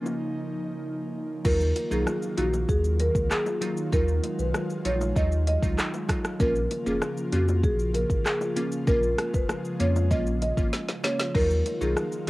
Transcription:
Already playing: C#3 F3 A#3 C#4 D#4 F4
0.06 high bongo, shaker
1.45 D#2 D#3 F#3 A#3 D#4 F4 A#4, kick, crash, shaker
1.61 shaker
1.76 closed hi-hat, high bongo, shaker
1.91 B1 F#3 D#4 F4 G#4, shaker
2.07 cross-stick, high bongo, shaker
2.22 shaker
2.37 A#1 F#3 D#4 F4 F#4, closed hi-hat, shaker
2.54 high bongo, shaker
2.69 D#2 G#4, kick, shaker
2.84 shaker
2.99 A#4, closed hi-hat, high bongo, shaker
3.15 C#2, kick, shaker
3.31 G#4, cross-stick, clap, shaker
3.46 high bongo, shaker
3.61 F#3 D#4 F4, closed hi-hat, low bongo, shaker
3.77 shaker
3.92 D#2 F#3 G#3 D#4 F4 A#4, kick, shaker
4.08 shaker
4.23 closed hi-hat, high bongo, shaker
4.39 B1 B4, shaker
4.54 cross-stick, high bongo, shaker
4.70 shaker
4.85 A#1 F#3 D#4 F4 C#5, closed hi-hat, shaker
5.01 high bongo, shaker
5.16 D#2 F#3 D#4 F4 D#5, kick, shaker
5.32 shaker
5.47 D#5, closed hi-hat, high bongo, shaker
5.62 C#2 F#3 D#4 F4, kick, shaker
5.78 cross-stick, clap, shaker
5.94 high bongo, shaker
6.09 F#3 D#4 F4, kick, cross-stick, closed hi-hat, low bongo, shaker
6.25 cross-stick, shaker
6.40 A#1 C#3 F3 A#3 C#4 F4 A#4, kick, shaker
6.56 shaker
6.71 closed hi-hat, high bongo, shaker
6.86 F1 A#3 C#4 F4 G#4, shaker
7.02 cross-stick, high bongo, shaker
7.17 shaker
7.32 F2 A#3 C#4 F4 F#4, closed hi-hat, shaker
7.48 high bongo, shaker
7.64 A#1 G#4, kick, shaker
7.79 shaker
7.94 A#4, closed hi-hat, high bongo, shaker
8.10 G#1, kick, shaker
8.25 G#4, cross-stick, clap, shaker
8.41 high bongo, shaker
8.56 A#3 C#4 F4, closed hi-hat, low bongo, shaker
8.72 shaker
8.87 A#1 G#3 A#3 C#4 F4 A#4, kick, shaker
9.03 shaker
9.18 cross-stick, closed hi-hat, high bongo, shaker
9.34 F1 B4, kick, shaker
9.49 cross-stick, high bongo, shaker
9.65 shaker
9.80 F2 A#3 C#4 F4 C#5, closed hi-hat, shaker
9.96 high bongo, shaker
10.11 A#1 A#3 C#4 F4 D#5, kick, shaker
10.27 shaker
10.42 D#5, closed hi-hat, high bongo, shaker
10.57 G#1 A#3 C#4 F4, kick, shaker
10.73 snare, shaker
10.89 snare, high bongo, shaker
11.03 A#3 C#4 F4 C#5, snare, closed hi-hat, low bongo, shaker
11.19 snare, shaker
11.34 D#2 D#3 F#3 A#3 D#4 F4 A#4, kick, crash
11.50 shaker
11.66 closed hi-hat, high bongo, shaker
11.81 B1 F#3 D#4 F4 G#4, shaker
11.97 cross-stick, high bongo, shaker
12.12 shaker

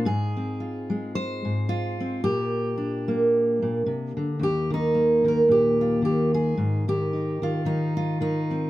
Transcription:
0.05 G#2 G#4
0.37 C4
0.60 F4
0.90 G#3
1.15 C5
1.45 G#2
1.69 F4
2.00 C4
2.24 A#2 G4
2.78 D4
3.08 A#3
3.62 A#2
3.86 C3
4.17 D3
4.39 D#2 G4
4.70 D#3 D#4
4.95 A#3
5.24 D#3 A#4
5.48 A#2 G4
5.81 F4
6.02 D#3 G4
6.34 G#4
6.57 G#2
6.88 D#3 G4
7.13 D#4
7.42 D#3 F4
7.65 D#3 D#4
7.97 F4
8.21 D#3 D#4
8.51 C4

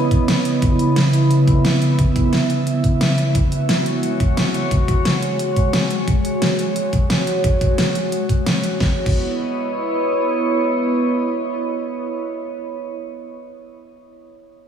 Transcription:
Already playing: C#3 B3 E4 D#5
0.11 kick, closed hi-hat
0.28 snare, closed hi-hat
0.45 closed hi-hat
0.62 E5, kick, closed hi-hat
0.79 closed hi-hat
0.96 snare, closed hi-hat
1.13 closed hi-hat
1.31 closed hi-hat
1.48 kick, closed hi-hat
1.65 snare, closed hi-hat
1.82 closed hi-hat
1.99 kick, closed hi-hat
2.16 kick, closed hi-hat
2.33 snare, closed hi-hat
2.50 closed hi-hat
2.67 closed hi-hat
2.84 kick, closed hi-hat
3.01 snare, closed hi-hat
3.18 closed hi-hat
3.35 G#3 F#4 C#5, kick, closed hi-hat
3.52 closed hi-hat
3.69 snare, closed hi-hat
3.86 closed hi-hat
4.03 closed hi-hat
4.20 kick, closed hi-hat
4.37 snare, closed hi-hat
4.54 closed hi-hat
4.71 kick, closed hi-hat
4.88 kick, closed hi-hat
5.05 snare, closed hi-hat
5.22 closed hi-hat
5.39 closed hi-hat
5.56 kick, closed hi-hat
5.73 snare, closed hi-hat
5.90 closed hi-hat
6.08 kick, closed hi-hat
6.25 closed hi-hat
6.42 snare, closed hi-hat
6.59 closed hi-hat
6.76 closed hi-hat
6.93 kick, closed hi-hat
7.10 snare, closed hi-hat
7.27 closed hi-hat
7.44 kick, closed hi-hat
7.61 kick, closed hi-hat
7.78 snare, closed hi-hat
7.95 closed hi-hat
8.12 closed hi-hat
8.29 kick, closed hi-hat
8.46 snare, closed hi-hat
8.64 closed hi-hat
8.80 B3 E4 C#5 D#5, kick, snare
9.06 kick, crash

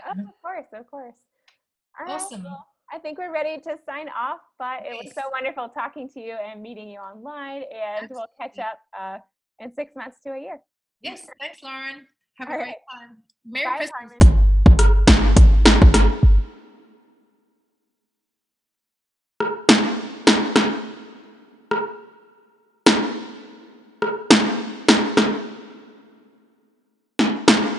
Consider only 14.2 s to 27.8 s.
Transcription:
14.21 G1, kick, closed hi-hat
14.66 G1, kick
14.79 cross-stick, closed hi-hat
15.07 G1, kick, cross-stick, snare
15.37 G#1, kick, closed hi-hat
15.66 cross-stick, snare
15.82 G1, kick
15.94 cross-stick, snare, closed hi-hat
16.23 G1
19.40 cross-stick
19.69 cross-stick, snare
20.27 cross-stick, snare
20.56 cross-stick, snare
21.71 cross-stick
22.86 cross-stick, snare
24.02 cross-stick
24.31 cross-stick, snare
24.89 cross-stick, snare
25.17 cross-stick, snare
27.19 snare
27.48 cross-stick, snare

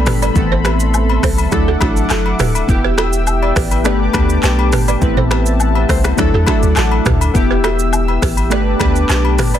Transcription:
Already playing: G3 A3 B3 D4 A4 D5 G5 B5
0.06 G1 G4 B4, finger snap, cross-stick, mid tom, open hi-hat, shaker
0.22 B4 D5, high agogo, shaker
0.34 A1 E3 A3 B3 C4 A4 E5 C6, kick, shaker
0.52 A4 C5
0.65 G4 B4, finger snap, cross-stick, high agogo, shaker
0.80 shaker
0.94 low woodblock, shaker
1.09 high agogo
1.23 C2 A4 C5, finger snap, kick, cross-stick, open hi-hat, shaker
1.38 high agogo, shaker
1.51 D2 F#3 A3 D4 E4 A4 F#5 D6, finger snap, kick, cross-stick, shaker
1.68 F#4 A4
1.80 A1 F#3 A3 D4 E4 F#4 A4, finger snap, kick, cross-stick, high agogo, shaker
1.97 shaker
2.10 F#1 F#4 A4, clap, low woodblock, shaker
2.26 high agogo
2.39 D1 G4 B4, finger snap, cross-stick, mid tom, open hi-hat, shaker
2.55 high agogo, shaker
2.67 E1 B3 E4 G4 G5 E6, kick, shaker
2.85 G4 B4
2.98 F#4 A4, finger snap, cross-stick, high agogo, shaker
3.13 shaker
3.27 E5, low woodblock, shaker
3.42 D5, high agogo
3.56 A1 G4 B4, finger snap, kick, cross-stick, open hi-hat, shaker
3.71 B4, high agogo, shaker
3.84 G1 A3 B3 D4 G4 B4 D5 A5 D6, finger snap, cross-stick, shaker
4.13 D2 A3 B3 D4 G4 B4, finger snap, kick, cross-stick, high agogo, shaker
4.30 shaker
4.43 B1 G4 B4, clap, low woodblock, shaker
4.59 high agogo
4.72 G1 G4 B4, finger snap, cross-stick, mid tom, open hi-hat, shaker
4.88 B4 D5, high agogo, shaker
5.01 A1 A3 B3 C4 E4 B4 E5 A5, kick, shaker
5.17 A4 C5, mid tom
5.31 G4 B4, finger snap, cross-stick, high agogo, shaker
5.46 shaker
5.60 F#5, low woodblock, shaker
5.75 E5, high agogo
5.89 C2 A4 C5, finger snap, kick, cross-stick, open hi-hat, shaker
6.04 B4, finger snap, cross-stick, high agogo, shaker
6.17 D2 F#3 A3 D4 E4 A4 E5 F#5 D6, finger snap, kick, cross-stick, shaker
6.33 E2 F#4 A4
6.46 F#3 A3 D4 E4 F#4 A4 E5, finger snap, kick, cross-stick, high agogo, shaker
6.63 D2, shaker
6.76 A1 F#4 A4 A5, clap, low woodblock, shaker
6.91 high agogo
7.06 D2 G4 B4, finger snap, kick, cross-stick, mid tom, shaker
7.21 high agogo, shaker
7.34 E1 B3 E4 G4 G5 E6, kick, shaker
7.51 G4 B4
7.64 F#4 A4, finger snap, cross-stick, high agogo, shaker
7.79 shaker
7.93 low woodblock, shaker
8.08 high agogo
8.22 A1 G4 B4, finger snap, kick, cross-stick, open hi-hat, shaker
8.37 high agogo, shaker
8.50 G1 A3 B3 D4 G4 B4 D5 A5 D6, finger snap, cross-stick, shaker
8.79 D2 A3 B3 D4 G4 B4, finger snap, kick, cross-stick, high agogo, shaker
8.96 shaker
9.09 B1 G4 B4, clap, low woodblock, shaker
9.25 high agogo
9.38 G1 G4 B4, finger snap, cross-stick, mid tom, open hi-hat, shaker
9.54 B4 D5, high agogo, shaker

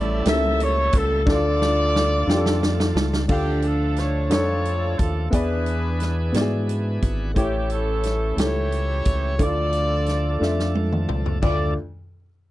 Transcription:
Already playing: A1 A2 C#3 G3 A3 C#4 E4 A4 D5
0.25 C#2 G3 A3 A#3 E4 A4 E5, snare, closed hi-hat
0.33 C#4
0.60 C#5, closed hi-hat
0.93 C#2 A4, kick, closed hi-hat
1.26 D2 D3 A3 D4 E4 F4 A4 D5, kick, snare
1.34 F4
1.62 snare
1.96 snare
2.27 F2 D4 F4 G4, snare
2.37 A4
2.46 snare
2.63 snare
2.80 snare
2.95 C#2, snare
3.13 snare
3.28 D2 D3 F3 A3 D4 F4 G4 A4 F5, kick, crash
3.62 A4, closed hi-hat
3.96 C#5, snare, closed hi-hat
4.30 F2 D4 F4 A4 C#5, snare, closed hi-hat
4.65 closed hi-hat
4.98 D#2 A4, kick, closed hi-hat
5.30 E2 E3 B3 D4 E4 G#4 B4 D5, kick, closed hi-hat
5.35 G#4
5.66 closed hi-hat
6.00 snare, closed hi-hat
6.32 G#2 B3 E4 F#4 D5, snare, closed hi-hat
6.41 G#4
6.67 B4, closed hi-hat
7.02 G#1 F#5, kick, closed hi-hat
7.34 A1 A2 E3 A3 C#4 E4 G4 C#5, kick, closed hi-hat
7.70 C#4 E4 A4, closed hi-hat
8.03 snare, closed hi-hat
8.36 C#2 A3 E4 G4 A4, snare, closed hi-hat
8.40 E4 G4 C#5
8.72 closed hi-hat
9.05 C#2, kick, closed hi-hat
9.38 D2 D3 F3 A3 D4 E4 F4 G#4 A4 D5, kick, closed hi-hat
9.45 F4 A4
9.73 closed hi-hat
10.06 snare, closed hi-hat
10.39 F2 A3 D4 F4 E5, snare
10.60 snare
10.75 high tom
10.92 mid tom
11.09 C#2, mid tom
11.26 floor tom
11.42 D2 F3 A3 D4 F4 A4 D5, kick, floor tom, china

